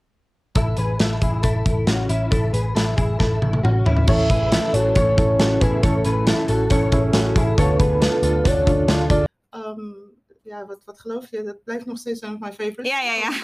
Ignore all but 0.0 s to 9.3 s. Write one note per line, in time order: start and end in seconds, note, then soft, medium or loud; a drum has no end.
0.55 0.74 A1 medium
0.55 0.78 E4 medium
0.55 0.78 A4 medium
0.55 kick loud
0.55 closed hi-hat medium
0.77 0.96 A1 medium
0.77 0.99 G#4 soft
0.77 1.00 B4 medium
0.77 closed hi-hat medium
1.00 1.18 A1 medium
1.00 1.22 E4 soft
1.00 1.21 A4 medium
1.00 snare loud
1.00 closed hi-hat medium
1.22 1.40 A1 medium
1.22 1.43 E4 soft
1.22 1.43 G#4 medium
1.22 kick medium
1.22 closed hi-hat medium
1.43 1.62 A1 medium
1.43 1.85 E4 medium
1.43 1.85 A4 medium
1.43 kick medium
1.43 closed hi-hat medium
1.66 1.84 A1 medium
1.66 kick medium
1.66 closed hi-hat medium
1.87 2.06 A1 medium
1.87 2.09 C#4 medium
1.87 2.10 F#4 medium
1.87 snare medium
1.87 closed hi-hat medium
2.09 2.28 A1 medium
2.09 2.32 C#4 medium
2.09 2.30 E4 medium
2.09 closed hi-hat medium
2.31 2.50 A1 medium
2.31 2.53 E4 medium
2.31 2.53 A4 medium
2.31 kick medium
2.31 closed hi-hat medium
2.53 2.72 A1 medium
2.53 2.74 G#4 soft
2.53 2.76 B4 medium
2.53 closed hi-hat medium
2.75 2.94 A1 medium
2.75 2.96 E4 medium
2.75 2.96 A4 medium
2.75 snare medium
2.75 closed hi-hat medium
2.96 3.16 A1 medium
2.96 3.18 E4 soft
2.96 3.19 G#4 medium
2.96 kick medium
2.96 closed hi-hat medium
3.19 3.38 A1 medium
3.19 3.61 E4 medium
3.19 3.61 A4 medium
3.19 kick medium
3.19 snare soft
3.42 3.60 A1 medium
3.42 high tom medium
3.53 high tom medium
3.63 3.82 A1 medium
3.63 3.85 C#4 medium
3.63 3.86 F#4 medium
3.63 mid tom medium
3.86 4.04 A1 medium
3.86 4.08 C#4 medium
3.86 4.08 E4 medium
3.86 floor tom medium
3.97 floor tom medium
4.07 4.26 A1 medium
4.07 4.30 A2 medium
4.07 4.30 E3 medium
4.07 4.30 A3 loud
4.07 4.26 C#4 medium
4.07 4.30 C#4 medium
4.07 4.27 E4 medium
4.07 4.29 E4 medium
4.07 4.27 A4 loud
4.07 4.30 A4 medium
4.07 4.30 C#5 medium
4.07 4.75 E5 loud
4.07 kick loud
4.07 crash medium
4.29 4.57 A1 loud
4.29 4.51 A3 soft
4.29 4.48 C#4 medium
4.29 4.52 C#4 soft
4.29 4.52 E4 soft
4.29 4.49 E4 medium
4.29 4.52 G#4 medium
4.29 4.52 B4 medium
4.29 4.49 B4 medium
4.29 kick medium
4.29 closed hi-hat medium
4.51 4.95 E3 medium
4.51 4.96 A3 medium
4.51 4.70 C#4 medium
4.51 4.96 C#4 medium
4.51 4.71 E4 medium
4.51 4.74 E4 medium
4.51 4.96 E4 medium
4.51 4.73 A4 medium
4.51 4.71 A4 medium
4.51 snare loud
4.51 closed hi-hat medium
4.72 4.91 A1 loud
4.72 4.92 C#4 medium
4.72 4.92 E4 medium
4.72 4.96 F#4 medium
4.72 4.93 A4 medium
4.72 4.96 A4 medium
4.72 4.93 C#5 loud
4.72 closed hi-hat medium
4.94 5.14 A1 loud
4.94 5.17 A2 medium
4.94 5.17 E3 medium
4.94 5.18 A3 medium
4.94 5.14 C#4 medium
4.94 5.18 C#4 medium
4.94 5.15 E4 medium
4.94 5.16 E4 medium
4.94 5.15 A4 medium
4.94 5.37 A4 medium
4.94 5.62 C#5 loud
4.94 5.37 C#5 medium
4.94 kick medium
4.94 closed hi-hat medium
5.17 5.36 A1 loud
5.17 5.64 A3 soft
5.17 5.36 C#4 medium
5.17 5.61 C#4 medium
5.17 5.60 E4 medium
5.17 5.36 E4 medium
5.17 5.37 A4 loud
5.17 kick loud
5.17 closed hi-hat medium
5.39 5.57 A1 loud
5.39 5.58 C#4 loud
5.39 5.62 C#4 medium
5.39 5.58 E4 medium
5.39 5.61 F#4 medium
5.39 5.59 A4 medium
5.39 snare loud
5.39 closed hi-hat medium
5.61 5.79 A1 loud
5.61 5.83 A3 soft
5.61 5.80 C#4 medium
5.61 5.83 C#4 soft
5.61 5.83 E4 medium
5.61 5.80 E4 medium
5.61 5.83 E4 medium
5.61 5.83 G#4 medium
5.61 5.81 A4 medium
5.61 5.84 B4 medium
5.61 kick loud
5.61 closed hi-hat medium
5.82 6.01 A1 medium
5.82 6.27 A2 medium
5.82 6.25 E3 medium
5.82 6.27 A3 medium
5.82 6.02 C#4 medium
5.82 6.26 C#4 loud
5.82 6.02 E4 medium
5.82 6.28 E4 medium
5.82 6.48 A4 medium
5.82 6.05 A4 medium
5.82 6.03 A4 loud
5.82 6.04 C#5 medium
5.82 kick loud
5.82 closed hi-hat medium
6.05 6.32 A1 medium
6.05 6.24 C#4 medium
6.05 6.24 E4 medium
6.05 6.27 G#4 medium
6.05 6.24 A4 medium
6.05 6.27 B4 medium
6.05 closed hi-hat medium
6.26 6.69 E3 medium
6.26 6.70 A3 medium
6.26 6.46 C#4 medium
6.26 6.70 C#4 medium
6.26 6.46 E4 medium
6.26 6.49 E4 medium
6.26 6.71 E4 medium
6.26 6.47 A4 medium
6.26 6.46 A4 medium
6.26 snare loud
6.26 closed hi-hat medium
6.48 6.67 A1 loud
6.48 6.67 C#4 medium
6.48 6.68 E4 medium
6.48 6.71 F#4 medium
6.48 6.70 A4 medium
6.48 6.68 A4 medium
6.48 closed hi-hat medium
6.69 6.89 A1 loud
6.69 6.92 A2 medium
6.69 6.92 E3 medium
6.69 6.92 A3 medium
6.69 6.89 C#4 medium
6.69 6.92 C#4 medium
6.69 6.90 E4 medium
6.69 7.12 A4 medium
6.69 6.90 A4 medium
6.69 7.11 C#5 medium
6.69 kick medium
6.69 closed hi-hat loud
6.91 7.10 A1 medium
6.91 7.37 A3 soft
6.91 7.11 C#4 loud
6.91 7.35 C#4 medium
6.91 7.33 E4 medium
6.91 7.12 E4 loud
6.91 7.12 G#4 loud
6.91 kick medium
6.91 closed hi-hat medium
7.13 7.32 A1 loud
7.13 7.33 C#4 loud
7.13 7.37 C#4 medium
7.13 7.33 E4 medium
7.13 7.36 F#4 medium
7.13 7.33 F#4 loud
7.13 7.60 A4 medium
7.13 snare loud
7.13 closed hi-hat medium
7.35 7.54 A1 loud
7.35 7.57 A3 soft
7.35 7.55 C#4 medium
7.35 7.58 C#4 soft
7.35 7.57 E4 medium
7.35 7.55 E4 medium
7.35 7.58 E4 medium
7.35 7.58 G#4 medium
7.35 7.55 A4 medium
7.35 kick loud
7.35 closed hi-hat medium
7.57 7.76 D2 medium
7.57 7.99 D3 medium
7.57 8.00 A3 medium
7.57 7.77 D4 medium
7.57 8.01 D4 medium
7.57 7.77 F4 medium
7.57 8.02 F4 loud
7.57 7.77 A4 loud
7.57 7.80 A4 medium
7.57 8.49 B4 loud
7.57 7.79 C#5 loud
7.57 kick loud
7.57 closed hi-hat medium
7.78 8.07 D2 medium
7.78 7.98 D4 medium
7.78 7.98 F4 medium
7.78 8.01 G#4 medium
7.78 7.98 A4 medium
7.78 8.01 B4 medium
7.78 kick loud
7.78 closed hi-hat medium
8.00 8.44 D3 medium
8.00 8.45 A3 medium
8.00 8.20 D4 medium
8.00 8.45 D4 medium
8.00 8.20 F4 medium
8.00 8.23 F4 medium
8.00 8.46 F4 medium
8.00 8.22 A4 medium
8.00 8.20 A4 medium
8.00 snare loud
8.00 closed hi-hat medium
8.22 8.41 D2 loud
8.22 8.42 D4 medium
8.22 8.42 F4 medium
8.22 8.45 F4 medium
8.22 8.45 A4 medium
8.22 8.42 A4 medium
8.22 closed hi-hat medium
8.44 8.63 D2 loud
8.44 8.67 D3 medium
8.44 8.67 A3 medium
8.44 8.63 D4 medium
8.44 8.86 D4 medium
8.44 8.68 D4 medium
8.44 8.63 F4 medium
8.44 8.66 F4 medium
8.44 8.64 A4 medium
8.44 8.87 A4 medium
8.44 8.90 C#5 loud
8.44 kick medium
8.44 closed hi-hat medium
8.66 8.85 D2 medium
8.66 8.85 D4 medium
8.66 9.11 D4 medium
8.66 8.86 F4 medium
8.66 9.09 F4 medium
8.66 8.86 A4 loud
8.66 kick loud
8.66 closed hi-hat medium
8.70 9.12 A3 soft
8.88 9.06 D2 medium
8.88 9.07 D4 loud
8.88 9.11 D4 medium
8.88 9.08 F4 medium
8.88 9.10 F4 medium
8.88 9.08 A4 loud
8.88 snare loud
8.88 closed hi-hat medium
9.10 9.26 D2 loud
9.10 9.26 A3 soft
9.10 9.26 D4 medium
9.10 9.26 D4 soft
9.10 9.26 F4 medium
9.10 9.26 G#4 medium
9.10 9.26 A4 medium
9.10 9.26 D5 loud
9.10 kick medium
9.10 closed hi-hat medium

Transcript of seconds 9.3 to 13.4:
ehm, ja, wat, wat geloof je? Dat blijft nog steeds een van mijn favorites. Ja, ja, ja.